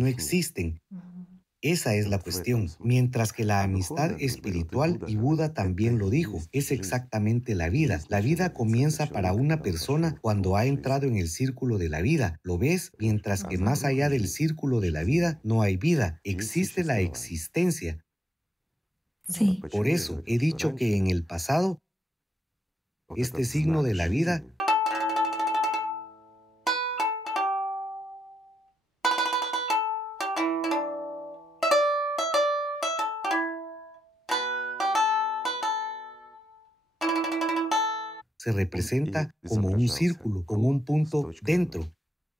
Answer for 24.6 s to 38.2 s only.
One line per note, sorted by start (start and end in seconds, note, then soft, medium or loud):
24.68 24.85 A4 medium
24.86 24.94 A4 medium
24.91 27.01 A2 soft
24.95 24.99 A4 soft
25.00 25.08 A4 medium
25.09 25.15 A4 soft
25.16 25.24 A4 medium
25.25 25.31 A4 soft
25.33 25.38 A4 soft
25.39 25.46 A4 soft
25.47 25.53 A4 soft
25.54 25.62 A4 soft
25.64 25.72 A4 medium
25.74 25.82 A4 medium
26.67 26.99 B4 medium
27.00 27.25 A4 medium
27.26 27.35 A4 soft
27.36 28.67 G4 medium
29.05 29.10 B4 medium
29.11 29.17 B4 medium
29.18 29.24 B4 medium
29.26 29.31 B4 medium
29.33 29.41 B4 medium
29.42 29.49 B4 medium
29.53 29.70 B4 medium
29.70 30.18 A4 medium
30.20 30.36 G4 medium
30.36 32.33 E3 medium
30.36 30.63 E4 medium
30.64 30.72 E4 soft
30.71 31.33 D4 medium
31.63 31.70 E5 medium
31.71 32.16 D5 loud
32.18 32.33 E5 medium
32.34 32.79 D5 medium
32.83 32.98 E5 medium
32.99 33.24 A4 medium
33.24 33.32 G4 soft
33.31 33.93 E4 medium
34.29 36.33 B2 soft
34.29 34.78 B4 medium
34.80 34.95 G4 medium
34.95 35.43 A4 medium
35.45 35.62 B4 medium
35.63 36.64 A4 medium
37.01 38.22 E3 soft
37.01 37.08 E4 medium
37.09 37.14 E4 medium
37.16 37.23 E4 medium
37.24 37.30 E4 soft
37.32 37.40 E4 medium
37.41 37.48 E4 soft
37.49 37.55 E4 medium
37.56 37.63 E4 soft
37.71 38.19 A4 medium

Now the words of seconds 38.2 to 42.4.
se representa como un círculo, como un punto dentro.